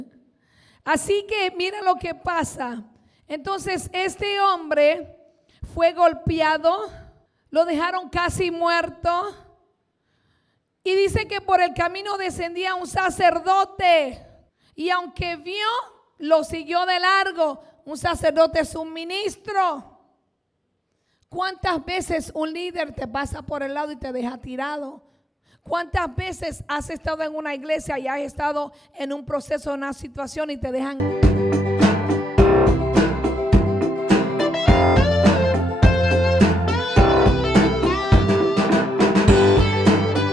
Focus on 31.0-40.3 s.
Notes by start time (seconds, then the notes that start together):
Already playing: G2 D3 G4 B4 D5 B5
31.08 G3 B3 D4 G4
31.23 G2 D3, kick, closed hi-hat
31.35 G3 B3 D4 G4
31.52 G2 D3, closed hi-hat
31.65 G3 B3 D4 G4
31.77 G2 D3 G3 B3 D4 G4, closed hi-hat
31.82 snare
32.06 G2 D3 G3 B3 D4 G4, closed hi-hat
32.37 C2 C3 E3 G3 C4 E4 G4 E5 C6, kick, closed hi-hat
32.52 C4 E4 G4
32.66 C2 C3 E3 G3 C4 E4 G4, kick, closed hi-hat
32.79 C4 E4 G4
32.93 C3 E3 G3 C4 E4 G4, snare, closed hi-hat
33.23 C3 E3 G3 C4 E4 G4, closed hi-hat
33.36 C4 E4 G4
33.52 G2 C3 E3, kick, closed hi-hat
33.66 C4 E4 G4
33.81 C3 E3, closed hi-hat
33.95 C4 E4 G4
34.08 C3 E3 G3 C4 E4 G4, snare, closed hi-hat
34.39 C3 E3 G3 C4 E4 G4 D5, closed hi-hat
34.54 E5
34.67 F2 C3 F3 C4 F4 A4 F5 A5, kick, closed hi-hat
34.96 F2 C3 F3 C4 F4 A4 D5, kick, closed hi-hat
35.09 C4 F4 A4
35.22 F2 C3 F3 C4 F4 A4, snare, closed hi-hat
35.38 C5
35.54 F2 C3 F3 C4 F4 A4, closed hi-hat
35.68 C4 F4 A4
35.82 F2 C3 C5, kick, closed hi-hat
35.97 C4 F4 A4
36.11 F2 C3, closed hi-hat
36.26 C4 F4 A4
36.39 F2 C3 F3 C4 F4 A4, snare, closed hi-hat
36.68 F2 C3 F3 C4 F4 B4, closed hi-hat
36.72 A4
36.96 C2 C3 E3 G3 C4 E4 G4 E5, kick, closed hi-hat
37.00 G4
37.13 C4 E4 G4
37.26 C2 C3 E3 G3 C4, kick, closed hi-hat
37.30 E4 G4
37.43 C4 E4 G4 A4
37.54 C3 E3, snare, closed hi-hat
37.58 C3 G3 C4 E4 G4
37.83 C3 E3 G3 G4, closed hi-hat
37.87 C4 E4 G4
38.01 C4 E4 G4
38.12 G2 C3 E3, kick, snare
38.28 C4 E4 G4, snare
38.40 C3 E3
38.56 C4 E4 G4, snare
38.69 C3 E3 G3 C4 E4 G4, snare
38.98 C3 E3 G3 C4 E4 G4, snare
39.15 snare
39.28 G2 D3 G3 B3 D4 G4 B4 D5 B5, kick, crash
39.33 B4
39.44 G3 B3 D4 G4
39.57 G2 D3 G3 B3 D4 G4 A4, kick, closed hi-hat
39.73 G3 B3 D4 G4
39.85 G2 D3 G3 B3 D4, snare, closed hi-hat
39.89 G4
40.15 G2 D3 G3 B3 D4 G4 B4, closed hi-hat
40.28 D4 G4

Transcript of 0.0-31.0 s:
Así que mira lo que pasa. Entonces este hombre fue golpeado, lo dejaron casi muerto. Y dice que por el camino descendía un sacerdote. Y aunque vio, lo siguió de largo. Un sacerdote es un ministro. ¿Cuántas veces un líder te pasa por el lado y te deja tirado? ¿Cuántas veces has estado en una iglesia y has estado en un proceso, en una situación y te dejan